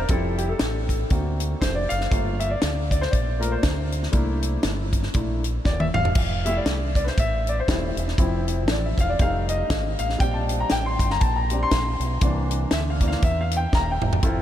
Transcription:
0.08 F1 F3 G3 C4 E4 A4, kick, closed hi-hat
0.38 G4, closed hi-hat
0.49 A4
0.59 A1, snare, closed hi-hat
0.89 kick, closed hi-hat
1.10 D2 A#3 C4 F#4, kick, closed hi-hat
1.40 closed hi-hat
1.61 F1 C5, kick, snare, closed hi-hat
1.75 D5
1.89 F#1 F5, closed hi-hat
2.01 snare
2.11 G1 A3 A#3 F4, kick, closed hi-hat
2.40 E5, closed hi-hat
2.51 D5
2.62 D2, snare, closed hi-hat
2.91 D5, kick, closed hi-hat
3.01 C5, snare
3.11 A#1 D5, kick, closed hi-hat
3.39 A3 A#3 F4 A#4, closed hi-hat
3.52 C5
3.63 D2, kick, snare, closed hi-hat
3.92 closed hi-hat
4.03 snare
4.12 C2 A3 A#3 D4 E4, kick, closed hi-hat
4.43 closed hi-hat
4.63 G1, snare, closed hi-hat
4.93 kick, closed hi-hat
5.03 snare
5.14 A#1 A3 A#3 D4 E4, kick, closed hi-hat
5.44 closed hi-hat
5.65 D#1 D5, kick, snare
5.80 E5, high tom
5.94 E1 F5, mid tom
6.05 floor tom
6.15 F1, kick, crash
6.45 G3 A3 E4 E5, closed hi-hat
6.57 D5
6.66 C2, snare, closed hi-hat
6.95 D5, kick, closed hi-hat
7.04 B4 C5, snare
7.18 A1 E5, kick, closed hi-hat
7.47 D5, closed hi-hat
7.60 C5
7.68 D#1 G3 A3 E4, kick, snare, closed hi-hat
7.96 E1, closed hi-hat
8.08 snare
8.18 F1 F3 C4 E4, kick, closed hi-hat
8.48 closed hi-hat
8.68 A1 D5, snare, closed hi-hat
8.86 E5
8.98 E1 F5, kick, closed hi-hat
9.10 D5
9.19 F1 G3 A3 D#4 F5, kick, closed hi-hat
9.49 D#5, closed hi-hat
9.70 G#1, kick, snare, closed hi-hat
9.99 A1 F5, closed hi-hat
10.10 snare
10.18 A#1 G3 C4 D4 G5, kick, closed hi-hat
10.34 A5
10.49 closed hi-hat
10.60 A#5
10.70 A1 G5, snare, closed hi-hat
10.86 C6
10.99 G1, kick, closed hi-hat
11.10 A#5, snare
11.21 A#1 A5, kick, closed hi-hat
11.36 A#5
11.50 G3 C4 D4, closed hi-hat
11.63 C6
11.71 A#1, kick, snare, closed hi-hat
12.00 B1, closed hi-hat
12.21 C2 E3 A#3 D4, kick, closed hi-hat
12.51 closed hi-hat
12.71 D2 E5, snare, closed hi-hat
12.90 F5
13.01 E3 A#3 D4, kick, closed hi-hat
13.08 F5, snare
13.22 E2 E5, kick, closed hi-hat
13.41 F5
13.51 closed hi-hat
13.57 G5
13.73 D#1 A#5, kick, snare
13.91 G5
14.02 E1, mid tom
14.13 floor tom
14.23 F1 C4 E4 F4 A4, kick, closed hi-hat

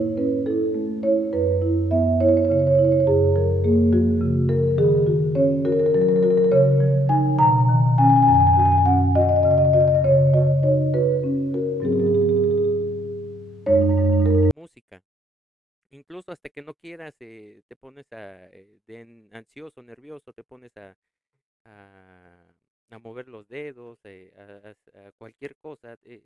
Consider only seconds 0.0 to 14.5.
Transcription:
Already playing: A2 E4 C#5
0.17 C#4 B4
0.46 E4 A4
0.74 A3
1.03 E4 C#5
1.33 F#2 B4
1.62 E4
1.91 B3 E5
2.20 E4 C#5
2.29 C#5
2.37 C#5
2.45 C#5
2.50 C#3 C#5
2.59 C#5
2.67 C#5
2.75 E4 C#5
2.85 C#5
2.92 C#5
3.00 C#5
3.07 F#2 G#4
3.36 F3 A#4
3.64 A#3 G#4
3.93 F3 F#4
4.21 C#3
4.49 F3 A#4
4.78 D#3 G#4
5.06 F#4
5.35 C#4 C#5
5.65 F#4 A#4
5.72 A#4
5.79 A#4
5.86 A#4
5.94 F#3 A#4
6.01 A#4
6.09 A#4
6.16 A#4
6.23 F#4 A#4
6.30 A#4
6.37 A#4
6.44 A#4
6.51 C#3 C#5
6.80 F3
7.09 F3 D#4 G#5
7.39 B2 A#5
7.69 D#3
7.98 D#3 C#4 G#5
8.04 G#5
8.10 G#5
8.16 G#5
8.22 G#5
8.27 F#2 G#5
8.34 G#5
8.40 G#5
8.47 G#5
8.53 F#4 G#5
8.59 G#5
8.65 G#5
8.72 G#5
8.78 G#5
8.85 C#4 F#5
9.15 F#4 D#5
9.21 D#5
9.29 D#5
9.36 D#5
9.43 C#3 D#5
9.51 D#5
9.58 D#5
9.65 D#5
9.73 F#4 D#5
9.81 D#5
9.88 D#5
9.95 D#5
10.04 C#3 C#5
10.34 F#4 D#5
10.63 D#4 C#5
10.94 F#4 B4
11.23 C#4
11.54 F#4 A#4
11.80 G#2 F#3 C4
11.85 G#4
11.92 G#4
12.00 G#4
12.07 G#4
12.15 G#4
12.22 G#4
12.29 G#4
12.37 G#4
12.44 G#4
12.51 G#4
12.58 G#4
12.64 G#4
13.66 F#2 G#3 D#4 C#5
13.74 F#2 G#3 D#4
13.82 G#3 D#4
13.89 F#2 G#3 D#4
13.97 F#2 G#3 D#4
14.05 G#3 D#4
14.10 F#2 G#3 D#4
14.20 F#2 G#3 D#4
14.26 D#4 A#4
14.30 F#2 G#3
14.35 G#3 D#4
14.41 F#2 G#3 D#4

